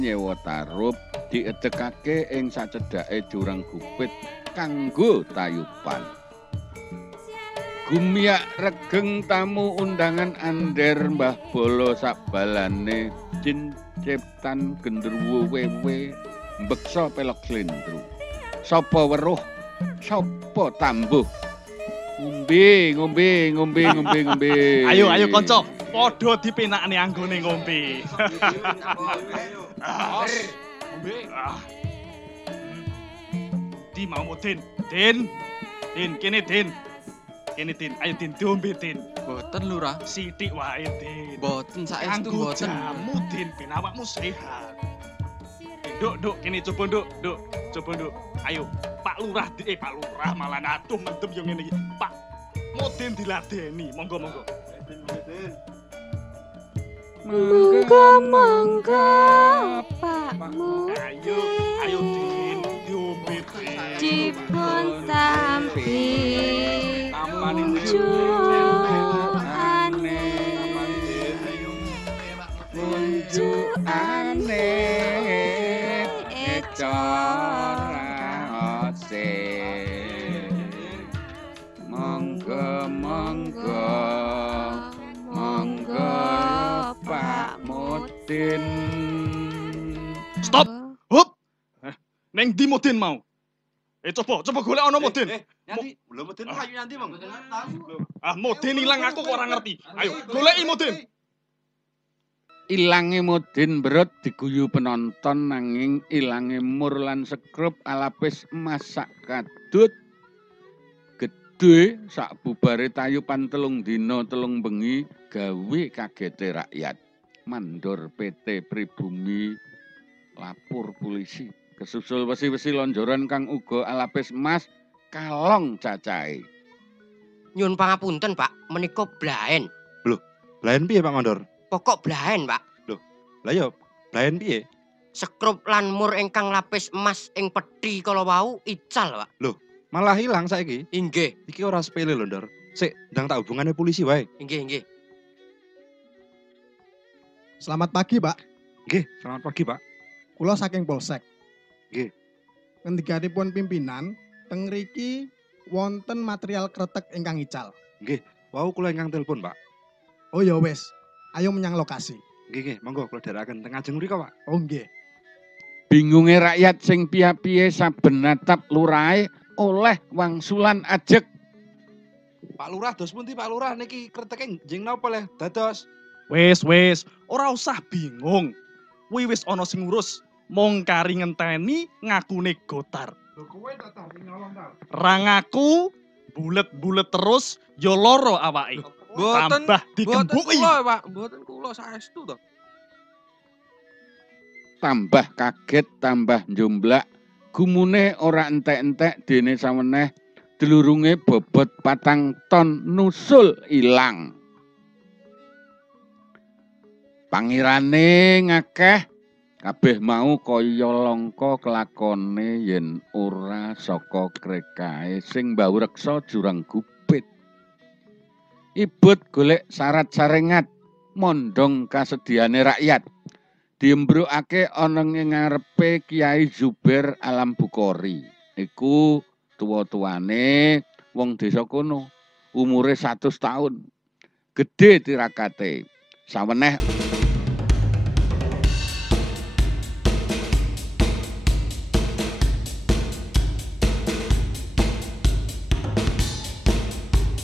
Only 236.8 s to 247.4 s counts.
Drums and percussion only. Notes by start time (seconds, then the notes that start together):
236.88 snare
236.99 snare
237.12 snare
237.22 kick, high tom
237.35 high tom
237.47 high tom
237.59 mid tom
237.70 kick, mid tom
237.82 mid tom
237.94 mid tom
238.06 mid tom
238.17 kick, mid tom
238.31 floor tom
238.41 floor tom
238.52 floor tom
238.64 kick, crash
238.88 closed hi-hat
239.11 kick, snare, closed hi-hat
239.36 closed hi-hat
239.58 kick, closed hi-hat
239.83 closed hi-hat
240.05 kick, snare, closed hi-hat
240.29 snare, closed hi-hat
240.42 snare
240.53 kick, closed hi-hat
240.77 closed hi-hat
241.00 kick, snare, closed hi-hat
241.23 closed hi-hat
241.47 kick, closed hi-hat
241.71 closed hi-hat
241.94 kick, snare, closed hi-hat
242.18 snare, closed hi-hat
242.41 kick, closed hi-hat
242.66 closed hi-hat
242.89 kick, snare, closed hi-hat
243.12 closed hi-hat
243.34 kick, closed hi-hat
243.59 closed hi-hat
243.82 kick, snare, closed hi-hat
244.07 snare, closed hi-hat
244.19 snare
244.30 kick, closed hi-hat
244.55 closed hi-hat
244.78 kick, snare, closed hi-hat
245.02 closed hi-hat
245.25 kick, closed hi-hat
245.49 closed hi-hat
245.71 kick
245.84 mid tom
245.97 snare
246.07 kick
246.19 kick, closed hi-hat, splash
246.44 closed hi-hat
246.66 kick, snare, closed hi-hat
246.91 closed hi-hat
247.13 kick, closed hi-hat
247.38 closed hi-hat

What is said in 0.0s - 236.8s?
nyewa tarup, diedekake ing sacedhake jurang gupit kanggo tayupan. Gumiak regeng tamu undangan Ander Mbah Bolo sabalane jin ciptan genderuwo wewe mbeksa pelok slendru. Sapa weruh? Sapa tambuh? Ngombe, ngombe, ngombe, ngombe, ngombe. Ayo ayo kanca, padha dipenakne anggone ngombe. Ah. Ah. Di mau Din, Din. Din kene Din. Kene Din, ayo Din diombe Din. Boten lurah. Sithik wae Din. Boten saestu boten. jamu Din ben awakmu sehat. Duk, duk, kene coba duk, duk, coba duk. Ayo, Pak Lurah, di- eh Pak Lurah malah aduh mendem yo ngene iki. Pak Mudin diladeni, monggo monggo. Monggo, monggo Pak Ayo, ayo Din, diombe Din. dipun tampi Tampani unjukane Unjukane ecara ose Monggo monggo monggo Pak Mudin Stop. Hup. Eh, Neng di Mudin mau. Eh coba, coba golek ana Mudin. Nanti belum mudin kayu nanti, Bang. Ah, Mudin ilang aku kok ora ngerti. Ayo, goleki Mudin. Ilange Mudin berut diguyu penonton nanging ilange mur lan sekrup alapis emas sak kadut. Gede sak bubare tayupan telung dina telung bengi gawe kagete rakyat. Mandor PT Pribumi lapor polisi. Kesusul wesi-wesi lonjoran kang uga alapis emas kalong cacahe Nyun pangapunten, Pak, menika blaen. Lain piye Pak Mandor? Pokok blaen, Pak. Lah yo, lain piye? Sekrup lan mur ingkang lapis emas ing peti kala wau ical, Pak. Malah hilang saiki. Inggih, Iki ora sepele lho, Ndor. Sik, ndang tak hubungane polisi wae. inggih, inggih. Selamat pagi, Pak. Nggih, selamat pagi, Pak. Kula saking Polsek. Nggih. Ngendikanipun pimpinan, teng mriki wonten material kretek ingkang ical. Wau kula ingkang telepon, Pak. Oh ya wis, ayo menyang lokasi. Nggih, nggih, monggo kula dherekaken teng ajeng mriko, Pak. Oh nggih. bingunge rakyat sing piye-piye saben natap lurahe oleh wangsulan ajek Pak Lurah, dos pundi Pak Lurah niki kreteke njing napa leh dados? Wis, wis, ora usah bingung. Kuwi wis ana sing ngurus. mung kari ngenteni ngakune gotar. Rangaku bulet-bulet terus ya lara awake. Tambah boten dikembuki. kula, Pak. Boten kula saestu to. tambah kaget, tambah njomblak, gumune ora entek-entek dene saweneh dlurunge bobot patang ton nusul ilang. Pangirane ngakeh kabeh mau kaya langka kelakone yen ora saka krekae sing mbawreksa jurang gupit. Ibut golek syarat sarengat mondong kasediane rakyat. diembrukake ana ing ngarepe Kiai Zubair Alam Bukhari. Iku tuwa-tuwane wong desa kono, umure 100 tahun. Gedhe tirakate. Saweneh